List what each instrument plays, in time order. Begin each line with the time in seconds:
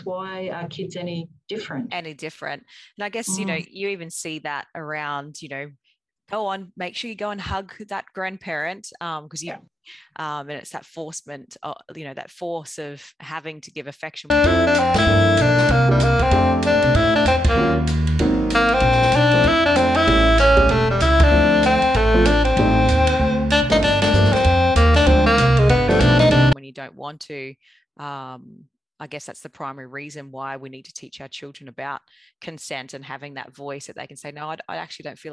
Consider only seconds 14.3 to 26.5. Already playing: upright bass D2, tenor saxophone D4
14.31 ride
14.43 upright bass F2, grand piano C4 E4 F4 A4, tenor saxophone E4, kick, ride
14.67 tenor saxophone D4
14.75 hi-hat pedal, ride
14.79 tenor saxophone C4
14.94 upright bass G#2, snare, ride
14.99 tenor saxophone E4
15.06 upright bass G2, grand piano F3 A#3 D4 A4
15.37 upright bass B1, hi-hat pedal, ride
15.41 tenor saxophone D4
15.57 snare
15.69 upright bass C2, tenor saxophone A#3, kick, ride
15.87 tenor saxophone G3, grand piano A#3 D4 E4 G4
16.00 tenor saxophone A#3, hi-hat pedal, ride
16.19 tenor saxophone C4, kick, ride
16.31 upright bass F2, grand piano A3 C4 D4 G4, kick, ride
16.62 tenor saxophone D4, hi-hat pedal, ride
16.73 upright bass A2
16.82 upright bass C3, ride
16.94 upright bass A2, tenor saxophone E4, kick, ride
17.15 tenor saxophone D4
17.25 upright bass E2, tenor saxophone C4, hi-hat pedal, ride
17.44 kick, ride
17.49 tenor saxophone A#3
17.55 upright bass D#2, grand piano F#3 A#3 C#4 F4
17.87 hi-hat pedal, ride
18.07 ride
18.19 upright bass G#1, grand piano F#3 A#3 C4 D#4, kick, ride
18.50 hi-hat pedal, ride
18.55 tenor saxophone A#3
18.69 ride
18.74 tenor saxophone C4
18.80 upright bass A#1, kick, ride
18.92 snare
19.02 snare
19.12 upright bass B1, hi-hat pedal, ride
19.16 tenor saxophone D4
19.31 grand piano F3 A3 C4 D4, ride
19.44 upright bass F2, tenor saxophone E4, kick, ride
19.66 tenor saxophone D4
19.76 grand piano F3 A3 C4 D4, tenor saxophone C4, hi-hat pedal, ride
19.95 tenor saxophone E4, ride
20.07 upright bass A1, grand piano G3 A3 C#4 E4, kick, ride
20.38 tenor saxophone C#4, snare, hi-hat pedal, ride
20.57 grand piano G3 A3 C#4 G4, kick, ride
20.69 upright bass E1, tenor saxophone A3, kick, ride
20.90 tenor saxophone G3
21.00 upright bass C#2, tenor saxophone E4, hi-hat pedal, ride
21.20 tenor saxophone D4, kick, ride
21.31 upright bass D2, grand piano F3 A3 C4 E4
21.63 tenor saxophone C4, hi-hat pedal, ride
21.82 muted upright bass stroke, ride
21.94 upright bass A1, tenor saxophone A3, kick, ride
22.14 grand piano F3 A3 C4 F4
22.25 tenor saxophone D4, hi-hat pedal, ride
22.45 tenor saxophone C4, ride
22.57 upright bass A1, grand piano G3 A3 C4 D#4, kick, ride
22.88 upright bass D#2, hi-hat pedal, ride
23.07 ride
23.19 upright bass D2, kick
23.50 tenor saxophone D4, hi-hat pedal, ride
23.60 upright bass C2
23.70 upright bass A1, grand piano G2 F3 A3 A#3 D4, tenor saxophone D#4, snare, ride
23.82 upright bass G1, tenor saxophone D4, kick, ride
24.02 tenor saxophone D4, snare, ride
24.13 upright bass G2, grand piano F3 G3 A3 A#3 D4, hi-hat pedal
24.24 snare
24.33 tenor saxophone C4, muted upright bass stroke, snare, ride
24.44 upright bass F2, kick, ride
24.75 upright bass D#2, tenor saxophone A#3, kick, hi-hat pedal, ride
24.94 tenor saxophone D4, snare, ride
25.06 upright bass D2, grand piano D3 F3 G#3 C4 D4, tenor saxophone C4, kick, ride
25.26 tenor saxophone A#3
25.38 upright bass C2, kick, hi-hat pedal, ride
25.57 tenor saxophone G#3, ride
25.69 upright bass G1, tenor saxophone B3, kick, ride
25.89 grand piano F3 G3 A3 B3 D4, tenor saxophone A3, snare
26.00 upright bass B1, tenor saxophone D4, kick, hi-hat pedal, ride
26.19 tenor saxophone D#4, snare, ride
26.31 upright bass C2, grand piano D#3 G3 A#3 C4 D4, tenor saxophone D4, kick, ride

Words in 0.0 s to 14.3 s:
Why are kids any different? Any different. And I guess, mm. you know, mm. you even see that around, you know, go on, make sure you go and hug that grandparent because um, you, yeah. um, and it's that forcement, uh, you know, that force of having to give affection